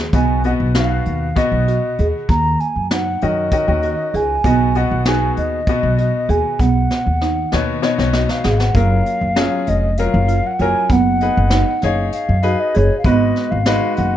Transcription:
0.13 upright bass B1, grand piano B2 B3 F#4 D#5, marimba B3, flute G#5, kick, closed hi-hat
0.44 grand piano B2 B3 F#4 D#5, flute F#5, closed hi-hat
0.60 upright bass B1
0.74 grand piano B2 B3 F#4 F5, marimba D#4, flute F5, snare, closed hi-hat
1.06 upright bass D#2, closed hi-hat
1.36 grand piano B2 B3 F#4 D#5, flute D#5, kick, closed hi-hat
1.52 upright bass B1
1.68 marimba F#4, closed hi-hat
1.98 upright bass D#2, marimba G#4, closed hi-hat
2.29 upright bass D#2, marimba A#3, flute A#5, kick, closed hi-hat
2.60 flute G#5, closed hi-hat
2.76 upright bass F#2
2.91 marimba D#4, flute F#5, snare, closed hi-hat
3.21 upright bass F#2, grand piano D#3 C#4 F#4 D#5, flute D#5, closed hi-hat
3.51 grand piano D#3 C#4 F#4 D#5, kick, closed hi-hat
3.68 upright bass D#2, grand piano D#3 C#4 F#4 D#5
3.82 marimba F#4, closed hi-hat
4.14 upright bass C#2, marimba G#4, flute G#5, closed hi-hat
4.44 upright bass B1, grand piano B2 B3 F#4 D#5, marimba B3, kick, closed hi-hat
4.75 grand piano B2 B3 F#4 D#5, flute F#5, closed hi-hat
4.91 upright bass B1
5.05 grand piano B2 B3 F#4 G#4, marimba D#4, flute G#5, snare, closed hi-hat
5.37 upright bass D#2, flute D#5, closed hi-hat
5.67 grand piano B2 B3 F#4 D#5, kick, closed hi-hat
5.83 upright bass B1
5.98 marimba F#4, closed hi-hat
6.29 upright bass D#2, marimba G#4, flute G#5, closed hi-hat
6.59 upright bass B1, marimba B3, flute F#5, kick, closed hi-hat
6.91 snare
7.06 upright bass D#2
7.21 marimba D#4, snare
7.52 upright bass D#2, grand piano B2 B3 D#4 C#5, snare
7.82 grand piano B2 B3 D#4 C#5, flute D#5, snare
7.98 upright bass B1, grand piano B2 B3 D#4 C#5, snare
8.13 marimba F#4, snare
8.29 flute F5, snare
8.44 upright bass G#1, marimba G#4, flute F#5, snare
8.51 flute F5
8.59 flute F#5, snare
8.74 upright bass F#1, grand piano F#3 C#4 F4 A#4, marimba A#3, flute F5, kick, closed hi-hat
9.06 closed hi-hat
9.21 upright bass F#1
9.36 grand piano F#3 C#4 F4 G#4, marimba C#4, snare, closed hi-hat
9.67 upright bass F1, flute D#5, closed hi-hat
9.97 grand piano F#3 C#4 F4 A#4, flute F5, closed hi-hat
10.14 upright bass F#1
10.28 marimba F4, closed hi-hat
10.47 flute F#5
10.59 upright bass F#1, grand piano F#3 C#4 F4 A#4, marimba F#4, flute G#5, closed hi-hat
10.90 upright bass F#1, marimba B3, flute F#5, kick, closed hi-hat
11.21 grand piano D#4 G#4 B4, closed hi-hat
11.37 upright bass F#1
11.50 marimba D#4, snare, closed hi-hat
11.82 upright bass F#1, grand piano D#4 G#4 C#5, flute F5, snare, closed hi-hat
12.12 flute F5, closed hi-hat
12.29 upright bass F#2
12.43 grand piano D#4 G#4 B4, marimba F#4, closed hi-hat
12.60 flute D#5
12.74 upright bass F#1, marimba G#4, flute C#5, closed hi-hat
12.99 flute F5
13.04 upright bass G#1, grand piano G#3 D#4 F#4 B4, marimba B3, flute D#5, kick, closed hi-hat
13.36 snare, closed hi-hat
13.51 upright bass G#1, flute F5
13.66 grand piano G#3 D#4 F#4 B4, marimba D#4, snare, closed hi-hat
13.97 upright bass F#1, flute F#5, closed hi-hat

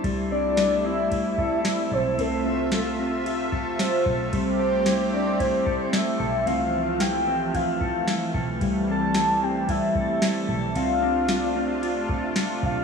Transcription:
Already playing: clean electric guitar E4 A4
0.04 picked electric bass C2, analog synth pad C3 G3 A3 E4, clean electric guitar G3, kick, ride
0.31 clean electric guitar C4, soft synth lead D5
0.57 clean electric guitar D4, snare, ride, tambourine
0.71 clean electric guitar E4
0.84 clean electric guitar C4, soft synth lead E5
1.11 clean electric guitar E4, kick, ride
1.38 clean electric guitar A4, kick
1.65 clean electric guitar E4, snare, ride, tambourine
1.92 picked electric bass B1, clean electric guitar A4, soft synth lead C5
2.18 picked electric bass C2, analog synth pad A3 F4 E5, clean electric guitar C4, soft synth lead A4, ride
2.45 clean electric guitar C4
2.72 clean electric guitar F4, snare, ride, tambourine
2.98 clean electric guitar C4
3.26 clean electric guitar F4, ride
3.52 clean electric guitar A4, kick
3.79 clean electric guitar F4, soft synth lead C5, snare, ride, tambourine
4.06 picked electric bass B1, clean electric guitar A4, kick
4.32 picked electric bass C2, clean electric guitar G3, analog synth pad C4 G4, soft synth lead C5, kick, ride
4.59 clean electric guitar C4
4.86 clean electric guitar E4, snare, ride, tambourine
5.13 clean electric guitar C4, soft synth lead D5
5.40 clean electric guitar E4, soft synth lead C5, kick, ride
5.66 clean electric guitar A4, kick
5.93 clean electric guitar E4, soft synth lead E5, snare, ride, tambourine
6.20 picked electric bass B1, clean electric guitar A4
6.46 picked electric bass C2, analog synth pad E3 F3, clean electric guitar C4, soft synth lead F5, ride
6.73 clean electric guitar C4
7.00 clean electric guitar E4, soft synth lead G5, snare, ride, tambourine
7.27 clean electric guitar C4
7.54 clean electric guitar E4, soft synth lead F5, kick, ride
7.81 clean electric guitar A4, kick
8.08 clean electric guitar E4, snare, ride, tambourine
8.34 picked electric bass B1, clean electric guitar A4, kick
8.61 picked electric bass C2, analog synth pad C3 G3, clean electric guitar G3, kick, ride
8.88 clean electric guitar C4, soft synth lead A5
9.14 clean electric guitar E4, snare, ride, tambourine
9.42 clean electric guitar C4, soft synth lead G5
9.68 clean electric guitar E4, soft synth lead E5, kick, ride
9.95 clean electric guitar A4, kick
10.22 clean electric guitar E4, snare, ride, tambourine
10.48 picked electric bass B1, clean electric guitar A4
10.75 picked electric bass C2, analog synth pad C3 D4 F4, clean electric guitar C4, soft synth lead F5, ride
11.02 clean electric guitar C4
11.28 clean electric guitar F4, snare, ride, tambourine
11.56 clean electric guitar C4
11.83 clean electric guitar F4, ride
12.09 clean electric guitar A4, kick
12.36 clean electric guitar F4, snare, ride, tambourine
12.63 picked electric bass B1, clean electric guitar A4, soft synth lead F5, kick

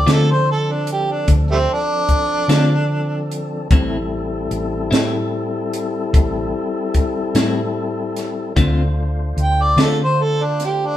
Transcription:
Already playing: tonewheel organ F3 C4 D4 A4
0.06 fingered electric bass D3, clean electric guitar D3 A3 C4 F4, snare, closed hi-hat
0.12 harmonica A4
0.32 harmonica C5
0.52 harmonica A4
0.72 harmonica D4
0.87 closed hi-hat
0.93 harmonica G4
1.12 harmonica D4
1.28 fingered electric bass D2, kick, closed hi-hat
1.51 harmonica G3 A3 C4
1.73 harmonica D4
2.09 kick, closed hi-hat
2.48 fingered electric bass D3, clean electric guitar D3 A3 C4 F4, snare, closed hi-hat
3.31 closed hi-hat
3.70 fingered electric bass A1, clean electric guitar A2 G3 C4 E4, tonewheel organ G3 C4 E4 A4, kick, closed hi-hat
4.51 fingered electric bass A1, closed hi-hat
4.91 fingered electric bass A2, clean electric guitar A2 G3 C4 E4, snare, closed hi-hat
5.74 closed hi-hat
6.13 fingered electric bass A1, kick, closed hi-hat
6.94 kick, closed hi-hat
7.35 fingered electric bass A2, clean electric guitar A2 G3 C4 E4, snare, closed hi-hat
8.16 snare, closed hi-hat
8.55 fingered electric bass D2, clean electric guitar D3 A3 C4 F4, tonewheel organ A3 D4 F4 C5, kick, closed hi-hat
9.37 fingered electric bass D2, closed hi-hat
9.42 harmonica G5
9.62 harmonica D5
9.76 fingered electric bass D3, clean electric guitar D3 A3 C4 F4, snare, closed hi-hat
9.82 harmonica A4
10.04 harmonica C5
10.24 harmonica A4
10.45 harmonica D4
10.60 snare, closed hi-hat
10.65 harmonica G4
10.87 harmonica D4

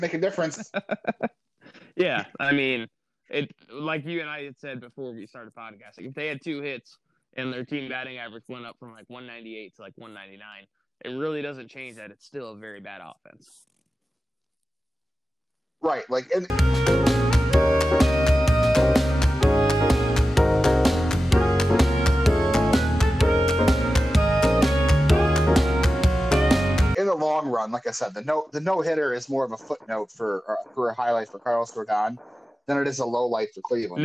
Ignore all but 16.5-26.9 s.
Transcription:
16.56 fingered electric bass C2, saxophone section C#4 A#4, kick, ride
16.73 snare
16.86 fingered electric bass G#1, upright piano C4 F4 G#4 A#4 C5, snare, clap, ride
16.92 upright piano C#4
17.03 fingered electric bass A#1, saxophone section G#4, snare, ride
17.30 saxophone section A#4, kick, clap, ride
17.51 fingered electric bass D#2, upright piano D#3 C#4 D#4 G4 A#4 C#5, saxophone section G4 A#4 C#5, kick, ride
17.80 clap, ride
17.91 upright piano C#4 D#4 G4 A#4 C#5
18.00 fingered electric bass C#2, saxophone section G4 A#4 D#5, kick, snare, ride
18.27 kick, clap, ride
18.46 fingered electric bass A#1, saxophone section G4 A#4 D#5, kick, ride
18.62 snare
18.75 fingered electric bass C2, upright piano C#4 D#4 F#4 A#4 C5, snare, clap, ride
18.82 upright piano G4
18.95 fingered electric bass C#2, snare, ride
19.22 kick, clap, ride
19.41 fingered electric bass G#1, upright piano G#2 C#4 D#4 F#4 G#4 C#5, saxophone section C#4 D#4 G#4, kick, ride
19.70 clap, ride
19.80 upright piano C#4 D#4 F#4 G#4 A#4
19.90 fingered electric bass A#1, kick, snare, ride
20.17 kick, clap, ride
20.37 fingered electric bass G#1, upright piano G#2 C4 D#4 F#4 G#4 A#4, kick, ride
20.64 fingered electric bass C2, upright piano C4 D#4 F#4 G#4 A#4, snare, clap, ride
20.85 fingered electric bass E1, snare, ride
21.11 fingered electric bass F1, clap, ride
21.31 fingered electric bass F#1, upright piano A#3 C#4 F4 F#4 A#4, saxophone section C#4 F4 G#4, kick, ride
21.60 clap, ride
21.69 upright piano F#3 A#3 C#4 F4 A4
21.75 saxophone section C#4 A#4, upright piano A#4
21.79 fingered electric bass C#2, saxophone section F4, kick, snare, ride
22.06 kick, clap, ride
22.26 fingered electric bass F1, upright piano A3 C#4 D#4 F4 G#4, saxophone section G#4 A4 C#5, kick, ride
22.53 fingered electric bass G#1, upright piano A3 C#4 D#4 F4 G#5, clap, ride
22.73 fingered electric bass D#1, saxophone section B4, snare, ride
23.00 fingered electric bass E1, saxophone section A4, kick, clap, ride
23.20 fingered electric bass F1, upright piano C4 C#4 D#4 G#4 A#4, saxophone section C#4 D#4 A#4, kick, ride
23.48 clap, ride
23.58 upright piano A#3 C#4 D#4 G#4 C5
23.68 fingered electric bass A#1, kick, snare, ride
23.94 saxophone section C5, kick, clap, ride
24.14 fingered electric bass G#1, saxophone section G#4 A#4 D#5, kick, ride
24.42 fingered electric bass A#1, upright piano C4 C#4 D#4 G#4 A#4, snare, clap, ride
24.62 fingered electric bass C#2, saxophone section G#4 A#4 C#5, snare, ride
24.89 fingered electric bass D2, kick, clap, ride
25.09 fingered electric bass D#2, upright piano D#3 C#4 D#4 F4 F#4 G#4, saxophone section C#4 F4 G#4, kick, ride
25.36 clap, ride
25.47 upright piano F#3 C#4 D#4 F4 A#4
25.56 fingered electric bass C#2, saxophone section A#4, kick, snare, ride
25.84 saxophone section F4 F#4 C#5, kick, clap, ride
26.03 fingered electric bass A#1, kick, ride
26.31 fingered electric bass C#2, upright piano F#3 C#4 D#4 G#4 F5, saxophone section F#4 G#4 D#5, snare, clap, ride
26.51 fingered electric bass F#1, snare, ride
26.78 fingered electric bass G1, saxophone section A#4, kick, clap, ride

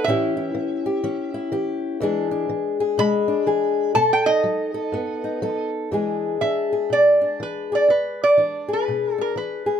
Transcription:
0.04 steel-string acoustic guitar A2 E3, resonator guitar played with a steel bar E5
0.09 steel-string acoustic guitar C#4 E4 G4
0.37 steel-string acoustic guitar E4
0.55 steel-string acoustic guitar E3
0.86 steel-string acoustic guitar G4
1.04 steel-string acoustic guitar E3 C#4
1.34 steel-string acoustic guitar E4
1.52 steel-string acoustic guitar E3 G4
2.00 steel-string acoustic guitar E2 E3 G#3 D4 G#4
2.31 steel-string acoustic guitar D4
2.49 steel-string acoustic guitar E3
2.80 steel-string acoustic guitar G#4
2.98 steel-string acoustic guitar B2 G#3, resonator guitar played with a steel bar B5
3.28 steel-string acoustic guitar D4
3.47 steel-string acoustic guitar E3 G#4
3.95 steel-string acoustic guitar B2 A4, resonator guitar played with a steel bar A5
4.13 resonator guitar played with a steel bar G5
4.26 steel-string acoustic guitar D#4, resonator guitar played with a steel bar D#5
4.44 steel-string acoustic guitar F#3
4.74 steel-string acoustic guitar A4
4.92 steel-string acoustic guitar F#2 B3
5.24 steel-string acoustic guitar D#4
5.42 steel-string acoustic guitar F#3 A4
5.91 steel-string acoustic guitar E2 E3 G#3 D4 G#4
6.41 steel-string acoustic guitar E3 D4, resonator guitar played with a steel bar E5
6.73 steel-string acoustic guitar G#4
6.90 steel-string acoustic guitar B2, resonator guitar played with a steel bar D5
7.21 steel-string acoustic guitar D4
7.40 steel-string acoustic guitar E3, resonator guitar played with a steel bar B4
7.72 steel-string acoustic guitar G#4, resonator guitar played with a steel bar D5
7.88 steel-string acoustic guitar E2, resonator guitar played with a steel bar B4
8.23 resonator guitar played with a steel bar D5
8.37 steel-string acoustic guitar E3 D4
8.68 steel-string acoustic guitar G#4
8.73 resonator guitar played with a steel bar B4
8.88 steel-string acoustic guitar B2
9.18 steel-string acoustic guitar D4, resonator guitar played with a steel bar A#4
9.36 steel-string acoustic guitar E3, resonator guitar played with a steel bar B4
9.66 steel-string acoustic guitar G#4

